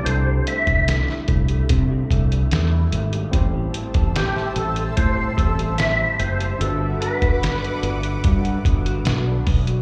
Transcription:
<<
  \new Staff \with { instrumentName = "Analog synth pad" } { \time 4/4 \key c \lydian \tempo 4 = 73 r1 | <c'' e'' a'' e'''>1 | <b' fis'' d'''>1 | }
  \new Staff \with { instrumentName = "Electric slide guitar" } { \time 4/4 \key c \lydian c''8 e''4 r2 r8 | r4 g'8 a'8 c''8 a'8 e''8 c''8 | a'8 b'4 r2 r8 | }
  \new Staff \with { instrumentName = "Tine electric piano" } { \time 4/4 \key c \lydian <d' e' g' a'>1 | <c' e' g' c''>1 | <d' fis' a' b'>1 | }
  \new Staff \with { instrumentName = "Clean electric guitar" } { \clef bass \time 4/4 \key c \lydian c16 g16 a16 g16 a16 e'16 a16 g16 c16 g16 a16 g16 a16 e'16 a16 g16 | a,16 g16 c'16 g16 c'16 e'16 c'16 g16 a,16 g16 c'16 g16 c'16 e'16 c'16 g16 | g,16 fis16 b16 fis16 b16 d'16 b16 fis16 g,16 fis16 b16 fis16 b16 d'16 b16 fis16 | }
  \new Staff \with { instrumentName = "Fingered electric bass" } { \clef bass \time 4/4 \key c \lydian c,8 r16 c,8 r16 c,8 c8 c,8 e,8 aes,,8 | a,,8 r16 a,,8 r16 a,,8 a,8 a,,4 fis,,8 | g,,8 r16 g,,8 r16 g,,8 g,8 g,,8 b,,8 b,,8 | }
  \new DrumStaff \with { instrumentName = "Drums" } \drummode { \time 4/4 hh8 hh16 <hh bd>16 <hh sn>16 sn16 <hh bd>16 hh16 <hh bd>8 <hh bd>16 hh16 <hh sn>8 hh16 hh16 | <hh bd>8 hh16 <hh bd>16 <hh sn>16 sn16 hh16 hh16 <hh bd>8 <hh bd>16 hh16 <hh sn>8 hh16 hh16 | hh8 hh16 <hh bd>16 <hh sn>16 hh16 hh16 hh16 <hh bd>16 hh16 <hh bd>16 hh16 <hh sn>8 <hho bd>16 hh16 | }
>>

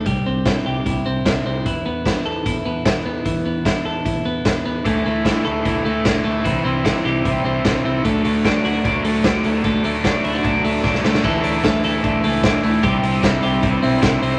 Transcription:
<<
  \new Staff \with { instrumentName = "Clean electric guitar" } { \time 4/4 \key d \lydian \tempo 4 = 150 g8 c'8 e'8 g'8 e'8 c'8 e'8 c'8 | e8 b8 e'8 a'8 e'8 b8 e'8 b8 | e8 b8 e'8 a'8 e'8 b8 e'8 b8 | a8 a8 e'8 a'8 e'8 a8 d'16 e'16 a8 |
e8 c'8 e'8 g'8 e'8 c'8 e'8 c'8 | a8 a8 d'8 fis'8 d'8 a8 d'8 a8 | a8 a8 d'8 e'16 fis'16 d'8 a8 d'8 a8 | <e a'>8 d'8 a8 a'8 d'8 a8 d'8 a8 |
<g g'>8 e'8 c'8 g'8 e'8 c'8 e'8 c'8 | }
  \new Staff \with { instrumentName = "Overdriven electric guitar" } { \time 4/4 \key d \lydian r1 | r1 | r1 | <d e a e'>8 <e a e'>8 <d e a e'>8 <e a e'>8 <d e a e'>8 <e a e'>8 <d e a e'>8 <e a e'>8 |
<c g c' e'>8 <g c' e'>8 <c g c' e'>8 <g c' e'>8 <c g c' e'>8 <g c' e'>8 <c g c' e'>8 <g c' e'>8 | <d fis a d'>8 <fis a d'>8 <d fis a d'>8 <fis a d'>8 <d fis a d'>8 <fis a d'>8 <d fis a d'>8 <fis a d'>8 | <d fis a d'>8 <fis a d'>8 <d fis a d'>8 <fis a d'>8 <d fis a d'>8 <fis a d'>8 <d fis a d'>8 <fis a d'>8 | <d e a e'>8 <e a e'>8 <d e a e'>8 <e a e'>8 <d e a e'>8 <e a e'>8 <d e a e'>8 <e a e'>8 |
<c g c' e'>8 <g c' e'>8 <c g c' e'>8 <g c' e'>8 <c g c' e'>8 <g c' e'>8 <c g c' e'>8 <g c' e'>8 | }
  \new Staff \with { instrumentName = "Fingered electric bass" } { \clef bass \time 4/4 \key d \lydian c,8 c,8. r16 c,8 c,8 c,8 c,8 c,8 | e,8 e,8. r16 e,8 e,8 e,8 e,8 e,8 | e,8 e,8. r16 e,8 e,8 e,8 e,8 e,8 | d,8 d,8. r16 d,8 d,8 d,8 d,8 d,8 |
c,8 c,8. r16 c,8 c,8 c,8 c,8 c,8 | d,8 d,8. r16 d,8 d,8 d,8 d,8 d,8 | d,8 d,8. r16 d,8 d,8 d,8 d,8 d,8 | d,8 d,8 d,8 d,8 d,8 cis,8 d,8 d,8 |
c,8 c,8 c,8 c,8 c,8 b,,8 c,8 c,8 | }
  \new DrumStaff \with { instrumentName = "Drums" } \drummode { \time 4/4 <hh bd>4 <hh bd sn>4 <hh bd>4 <hh bd sn>4 | <hh bd>4 <hh bd sn>4 <hh bd>4 <hh bd sn>4 | <hh bd>4 <hh bd sn>4 <hh bd>4 <hh bd sn>4 | <hh bd>4 <hh bd sn>4 <hh bd>4 <hh bd sn>4 |
<hh bd>4 <hh bd sn>4 <hh bd>4 <hh bd sn>4 | <hh bd>8 hho8 <hh bd sn>8 hho8 <hh bd>8 hho8 <hh bd sn>8 hho8 | <hh bd>8 hho8 <hh bd sn>8 hho8 <hh bd>8 hho8 <bd sn>16 sn16 sn16 sn16 | <cymc bd>8 hho8 <hh bd sn>8 hho8 <hh bd>8 hho8 <hh bd sn>8 hho8 |
<hh bd>8 hho8 <hh bd sn>8 hho8 <hh bd>8 hho8 <hh bd sn>8 hho8 | }
>>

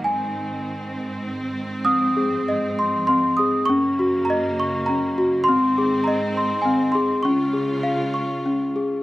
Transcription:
<<
  \new Staff \with { instrumentName = "Celesta" } { \time 3/4 \key aes \mixolydian \tempo 4 = 100 << { aes''2 r4 | ees'''2 c'''8 ees'''8 | des'''4 bes''4 bes''8. r16 | c'''4 bes''4 aes''8 c'''8 |
des'''2 r4 | } \\ { r2. | c'8 aes'8 ees''8 c'''8 c'8 aes'8 | des'8 ges'8 ees''8 des'''8 des'8 ges'8 | c'8 aes'8 ees''8 c'''8 c'8 aes'8 |
des'8 aes'8 f''8 des'''8 des'8 aes'8 | } >> }
  \new Staff \with { instrumentName = "String section" } { \clef bass \time 3/4 \key aes \mixolydian << { c'2.~ | c'2. | <des bes>2. | <ees c'>2. |
<aes f'>2. | } \\ { <aes, ees>2. | f2. | ges,2. | aes,2. |
des2. | } >> }
>>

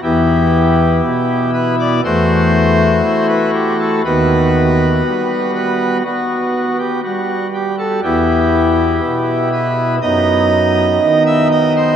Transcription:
<<
  \new Staff \with { instrumentName = "Pipe organ" } { \time 4/4 \key e \minor \tempo 4 = 60 << { g'4. b'16 d''16 c''4~ c''16 b'16 g'16 a'16 | b'4. b'8 fis'8. g'16 fis'8 g'16 a'16 | g'4. b'8 dis''4~ dis''16 e''16 dis''16 c''16 | } \\ { <b e'>2 <a fis'>2 | <b fis'>1 | <b e'>2 <b dis'>2 | } >> }
  \new Staff \with { instrumentName = "Pipe organ" } { \clef bass \time 4/4 \key e \minor <e, e>4 b,4 <e, e>4 e'4 | <dis, dis>4 g4 b4 g4 | <e, e>4 b,4 <fis, fis>4 dis4 | }
>>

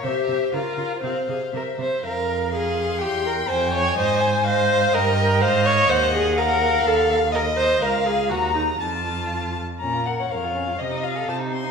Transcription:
<<
  \new Staff \with { instrumentName = "Violin" } { \time 2/4 \key f \minor \tempo 4 = 124 e''8 e''8 f''8 f''8 | f''8 f''8 e''8 e''8 | r4 c'''4~ | c'''4 aes''4~ |
aes''4 ees''4 | g''4 f''4 | \key bes \minor ees''4 ges''4 | f''4 ees''4 |
f''4 bes''4 | a''4. r8 | bes''8 ges''8 f''4 | ees''8 f''8 a''8 c'''8 | }
  \new Staff \with { instrumentName = "Violin" } { \time 2/4 \key f \minor c''4 bes'4 | c''4. r8 | f''4 f''4 | g''2 |
ees''8 aes''8 f''4 | ees''4 ees''4 | \key bes \minor ges''4 f''4~ | f''4 ees''4 |
f''4 bes''4 | a''4. r8 | des'16 f'16 bes'16 des''16 bes'16 f'16 des'16 f'16 | c'16 ees'16 f'16 a'16 f'16 ees'16 c'16 ees'16 | }
  \new Staff \with { instrumentName = "Viola" } { \time 2/4 \key f \minor g'4 f'4 | c'8 aes'8 bes'8 c''8 | bes'4 aes'4 | g'8 bes'8 c''8 des''8 |
c''4 c''4 | bes'8 bes'8 c''8 des''8 | \key bes \minor c''8 aes'8 bes'4 | a'8 a'8 bes'8 c''8 |
bes'8 aes'8 ges'8 ees'8 | f'4. r8 | bes'4 des''4 | ees''4 c''4 | }
  \new Staff \with { instrumentName = "Cello" } { \clef bass \time 2/4 \key f \minor c8 c8 des8 des8 | c8 c8 c8 c8 | f,2 | e,4 f,4 |
aes,2 | g,4 aes,4 | \key bes \minor ees,2 | ees,2 |
des,4 ees,4 | f,4. r8 | bes,4 f,4 | c4 c4 | }
>>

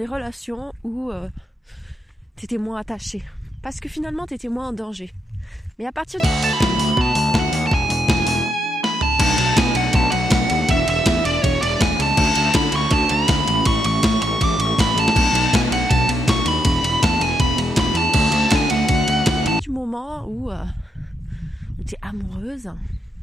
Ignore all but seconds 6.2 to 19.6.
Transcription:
<<
  \new Staff \with { instrumentName = "Lead electric guitar" } { \time 4/4 \key d \lydian \tempo 4 = 161 fis''8 a''16 b''4~ b''16 a''4 fis''8. a''16 | gis''2. b''8 a''8~ | a''4 gis''8 fis''8 a''8 fis''4. | e''8 e''4 d''8 cis''8 d''8 gis''8 a''8~ |
a''4 b''8 cis'''8 a''8 b''4. | cis'''8 cis'''4 cis'''8 d'''8 cis'''8 b''8 a''8~ | a''4 gis''8 fis''8 a''8 r8 cis'''8 b''8~ | b''4 a''8 gis''8 b''8 r8 b''8 a''8~ |
a''4 gis''8 fis''2 a''8 | }
  \new Staff \with { instrumentName = "Clean electric guitar" } { \time 4/4 \key d \lydian d4 d8 a8 fis'8 cis'8 d8 a8 | e4 e8 b8 gis'8 d'8 e8 b8 | <b, fis a d' a'>8 <a d' a'>8 <fis a d'>4 <b, fis a d' a'>8 <d' a'>8 <fis a d' a'>8 <a d' a'>8 | <e b d' gis'>8 <b d' gis'>8 <d' gis'>4 <e b d' gis'>8 b8 <e b gis'>8 <b d' gis'>8 |
<d a cis' fis'>8 <a cis' fis'>8 <d a cis' fis'>4 <d a cis' fis'>8 <a fis'>8 <d cis' fis'>8 <a, e gis cis' e'>8 | <a, e gis cis' e'>8 <gis cis' e'>8 e'4 <a, e gis cis' e'>8 <gis cis' e'>8 <e gis e'>8 <gis cis' e'>8 | <b, fis a d' fis'>8 <a d' fis'>8 <fis a d' fis'>4 <b, fis a d' fis'>8 <a d' fis'>8 <fis a d' fis'>8 <a d' fis'>8 | <e b d' gis'>8 <b d' gis'>8 <e b d'>4 <e b d' gis'>8 <b d' gis'>8 <b d' gis'>8 <b d' gis'>8 |
<d a cis' fis'>8 <cis' fis'>8 <d a cis' fis'>4 <d a cis' fis'>8 <a cis' fis'>8 <d a cis' fis'>8 <a, e gis cis' e'>8 | }
  \new Staff \with { instrumentName = "Picked electric bass" } { \clef bass \time 4/4 \key d \lydian d,4 b,,8 d,8 b,8 d,8 d,8 dis,8 | e,,8 e,,8 e,,8 e,,8 r2 | b,,8 b,,8 b,8 b,,8 b,,8 b,,8 b,,8 dis,8 | e,,8 e,,8 e,8 e,,8 e,,8 e,,8 e,,8 cis,8 |
d,8 d,8 d8 d,8 d,8 d,8 d,8 a,,8 | a,,8 a,,8 a,8 a,,8 a,,8 a,,8 a,,8 a,,8 | b,,8 b,,8 b,8 b,,8 b,,8 b,,8 b,,8 dis,8 | e,,8 e,,8 e,8 e,,8 e,,8 e,,8 e,,8 e,8 |
d,8 d,8 d8 d,8 d,8 d,8 d,8 a,,8 | }
  \new DrumStaff \with { instrumentName = "Drums" } \drummode { \time 4/4 <cymc bd>8 hho8 <bd sn>8 hho8 bd8 hho8 <bd sn>8 hho8 | bd8 hho8 <bd sn>8 hho8 r4 sn8 tomfh8 | <cymc bd cymr>8 cymr8 <bd cymr sn>8 cymr8 <bd cymr>8 cymr8 <bd cymr sn>8 cymr8 | <bd cymr>8 cymr8 <bd cymr sn>8 cymr8 <bd cymr>8 cymr8 <bd cymr sn>8 cymr8 |
<cymc bd>8 cymr8 <bd cymr sn>8 cymr8 <bd cymr>8 cymr8 <bd cymr sn>8 cymr8 | <bd cymr>8 cymr8 <bd cymr sn>8 cymr8 <bd cymr>8 cymr8 <bd cymr sn>8 cymr16 sn16 | <cymc bd>8 cymr8 <bd cymr sn>8 cymr8 <bd cymr>8 cymr8 <bd cymr sn>8 cymr8 | <bd cymr>8 cymr8 <bd cymr sn>8 cymr8 <bd cymr>8 cymr8 <bd cymr sn>8 cymr8 |
<cymc bd>8 cymr8 <bd cymr sn>8 cymr8 <bd cymr>8 cymr8 <bd cymr sn>8 cymr8 | }
>>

